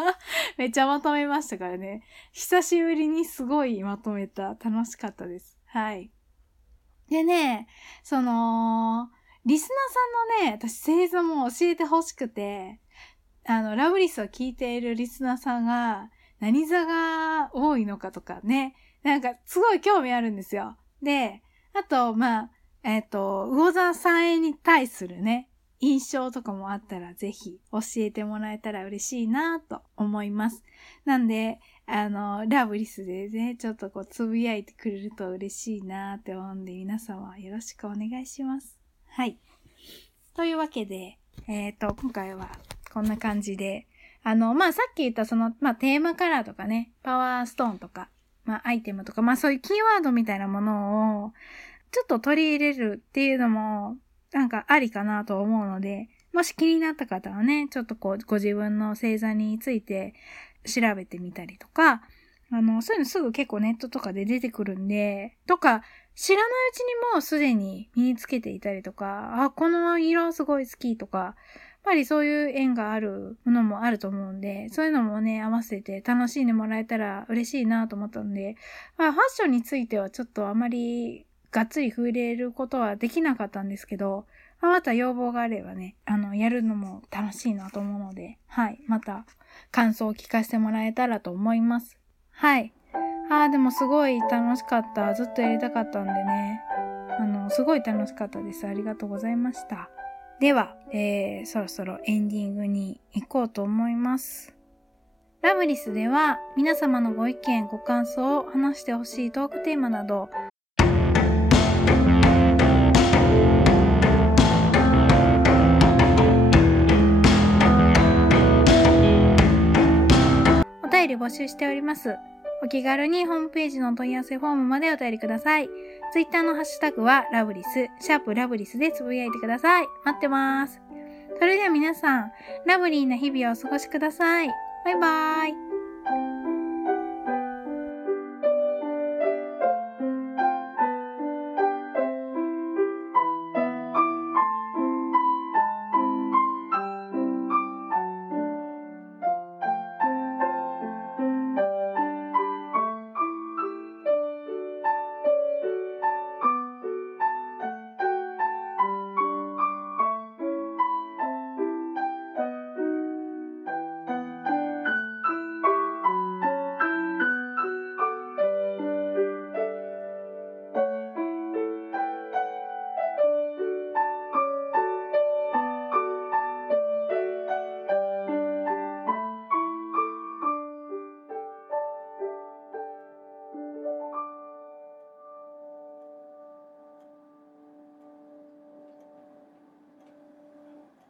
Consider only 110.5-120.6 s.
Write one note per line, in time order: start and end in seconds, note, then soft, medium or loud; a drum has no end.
110.79 111.08 F1 medium
110.79 112.59 F3 medium
110.79 kick medium
110.79 floor tom medium
111.15 111.51 A3 medium
111.15 floor tom medium
111.51 111.94 F1 medium
111.51 113.30 A3 medium
111.51 kick loud
111.51 snare medium
111.87 112.58 C4 medium
111.87 floor tom medium
112.06 112.48 F2 medium
112.23 112.94 F4 medium
112.23 kick medium
112.23 floor tom medium
112.59 112.88 C2 medium
112.59 114.38 C4 medium
112.59 floor tom medium
112.95 114.74 F4 medium
112.95 kick loud
112.95 snare medium
113.13 113.67 F1 medium
113.13 floor tom medium
113.13 mid tom medium
113.31 114.02 A3 medium
113.66 114.23 C2 medium
113.66 115.45 F3 medium
113.66 kick medium
113.66 floor tom medium
114.02 114.39 A3 medium
114.02 floor tom medium
114.38 114.66 A1 medium
114.38 116.16 A3 medium
114.38 kick loud
114.38 snare medium
114.74 115.45 C4 medium
114.74 floor tom medium
114.93 115.34 C2 medium
115.09 115.82 F4 medium
115.09 kick medium
115.09 floor tom medium
115.45 115.88 A1 medium
115.45 116.53 C4 medium
115.45 floor tom medium
115.81 116.53 F4 medium
115.81 kick medium
115.81 mid tom medium
115.99 116.27 F1 medium
115.99 floor tom medium
115.99 mid tom medium
116.17 116.53 A3 medium
116.17 mid tom medium
116.52 116.81 E1 medium
116.52 118.31 E3 medium
116.52 kick medium
116.52 floor tom medium
116.87 117.24 G#3 medium
116.87 floor tom medium
117.24 117.66 E1 medium
117.24 119.02 G#3 medium
117.24 kick medium
117.24 snare medium
117.60 118.31 B3 medium
117.60 floor tom medium
117.78 118.20 E2 medium
117.95 118.66 E4 medium
117.95 kick medium
117.95 floor tom medium
118.30 118.59 B1 medium
118.30 119.39 B3 medium
118.30 floor tom medium
118.67 119.38 E4 medium
118.67 kick loud
118.67 snare medium
118.85 119.39 E1 medium
118.85 floor tom medium
118.85 mid tom medium
119.03 119.39 G#3 medium
119.38 119.95 A1 medium
119.38 120.63 A2 medium
119.38 kick medium
119.38 floor tom medium
119.75 120.63 E3 medium
119.75 floor tom medium
120.10 120.38 C2 medium
120.10 120.63 C4 medium
120.10 kick loud
120.10 snare medium
120.45 120.63 E4 medium
120.45 floor tom medium